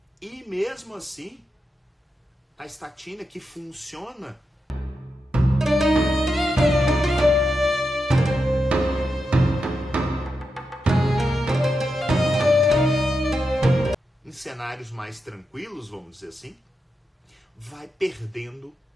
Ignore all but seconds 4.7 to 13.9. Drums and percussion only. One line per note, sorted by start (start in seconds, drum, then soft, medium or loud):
5.34 frame drum medium
5.34 darbuka dum medium
5.51 darbuka ka soft
5.96 darbuka tek medium
5.96 frame drum medium
6.57 darbuka dum medium
6.57 frame drum medium
6.87 darbuka tek medium
6.87 frame drum medium
7.18 darbuka tek medium
7.18 frame drum medium
8.10 darbuka dum loud
8.10 frame drum medium
8.26 darbuka ka soft
8.71 darbuka tek medium
8.71 frame drum medium
9.18 darbuka ka soft
9.32 frame drum medium
9.32 darbuka dum medium
9.63 darbuka tek medium
9.63 frame drum medium
9.94 darbuka tek medium
9.94 frame drum medium
10.26 darbuka tek soft
10.41 darbuka ka medium
10.56 darbuka tek medium
10.72 darbuka ka medium
10.86 frame drum medium
10.86 darbuka dum medium
11.47 darbuka tek medium
11.47 frame drum medium
12.09 frame drum medium
12.09 darbuka dum medium
12.40 darbuka tek medium
12.40 frame drum medium
12.70 darbuka tek medium
12.70 frame drum medium
13.02 darbuka ka soft
13.63 frame drum medium
13.63 darbuka dum medium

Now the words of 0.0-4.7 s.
E mesmo assim, a estatina que funciona